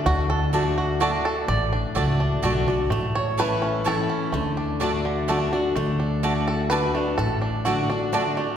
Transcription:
<<
  \new Staff \with { instrumentName = "Mandolin" } { \time 3/4 \key d \major \tempo 4 = 126 r4 <a fis' d'' a''>8 r8 <a fis' d'' a''>8 r8 | r4 <a fis' d'' a''>8 r8 <a fis' d'' a''>8 r8 | r4 <a e' cis'' a''>8 r8 <a e' cis'' a''>8 r8 | r4 <a fis' d'' a''>8 r8 <a fis' d'' a''>8 r8 |
r4 <a fis' d'' a''>8 r8 <a fis' d'' a''>8 r8 | r4 <a fis' d'' a''>8 r8 <a fis' d'' a''>8 r8 | }
  \new Staff \with { instrumentName = "Five-string banjo" } { \time 3/4 \key d \major << { fis'8 a'4 fis'8 fis'8 a'8 | d''2~ d''8 r8 | r8 cis''8 b'4 a'4~ | a'4. r4. |
r4. a'8 b'4 | a'4 fis'4 r4 | } \\ { d'8 r8 d'4. r8 | r8 d'8 d'8 d'8 a8 d'8 | a4. cis'4 cis'8 | a8 d'8 d'8 d8 a8 d'8 |
a8 d'8 d'4. a8~ | a8 d'4 d'8 d'8 a8 | } >> }
  \new Staff \with { instrumentName = "Steel-string acoustic guitar" } { \time 3/4 \key d \major << { r4 <d a d' fis'>4 <d a d' fis'>4 | r4 <a d' fis'>4 <d a d' fis'>8 <d' fis'>8 | r4 <e a cis' e'>4 <e a cis' e'>4 | r4 <d a d' fis'>4 <d a d' fis'>8 <d' fis'>8 |
r4 <d a d' fis'>4 <d a d' fis'>8 <d' fis'>8 | r4 <d a d' fis'>8 <d' fis'>8 <d a d' fis'>8 <d' fis'>8 | } \\ { d2 r4 | a,2 r4 | a,2 r4 | d2 r4 |
d2 r4 | a,2 r4 | } >> }
  \new Staff \with { instrumentName = "Upright bass" } { \clef bass \time 3/4 \key d \major d,2. | a,,4 cis,4 b,,4 | a,,2. | d,2. |
d,2. | a,,2. | }
>>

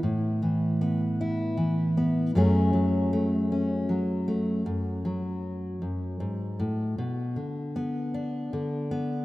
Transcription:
\new Staff \with { instrumentName = "Steel-string acoustic guitar" } { \clef bass \time 6/8 \key fis \minor \tempo 4. = 52 << { e'4 b8 e'4 b8 | <fis a cis' gis'>4 a8 cis'4 a8 | r2. | r4 b8 d'4 b8 | } \\ { a,8 e4. e4 | fis,8 fis4. fis4 | fis,8 fis4 fis,8 gis,8 a,8 | b,8 d4. d4 | } >> }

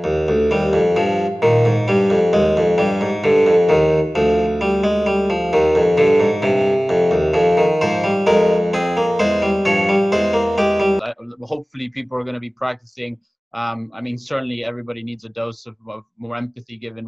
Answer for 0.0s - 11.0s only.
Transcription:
<<
  \new Staff \with { instrumentName = "Harpsichord" } { \time 4/4 \key f \minor \tempo 4 = 66 r1 | r1 | r8 c''8 bes'8 aes'8 c''8 des''8 c''8 g'8 | }
  \new Staff \with { instrumentName = "Harpsichord" } { \clef bass \time 4/4 \key f \minor << { r8 g8 f8 ees8 g8 aes8 g8 d8 | ees8 f8 g16 aes16 g16 f16 ees8 d8 c4 | f16 ees16 f16 g16 aes8 c'16 bes16 aes16 g16 f16 g16 aes16 bes16 aes16 g16 | } \\ { ees,16 d,16 ees,16 f,16 g,8 bes,16 aes,16 g,16 f,16 ees,16 f,16 g,16 aes,16 g,16 f,16 | ees,8 d,4. ees,16 f,16 g,16 aes,16 g,8 f,16 ees,16 | f,8 aes,8 f,4 e,8 g,8 e,4 | } >> }
>>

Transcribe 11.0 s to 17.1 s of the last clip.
I, hopefully, people are going to be practicing um, I mean, certainly everybody needs a dose of, of more empathy given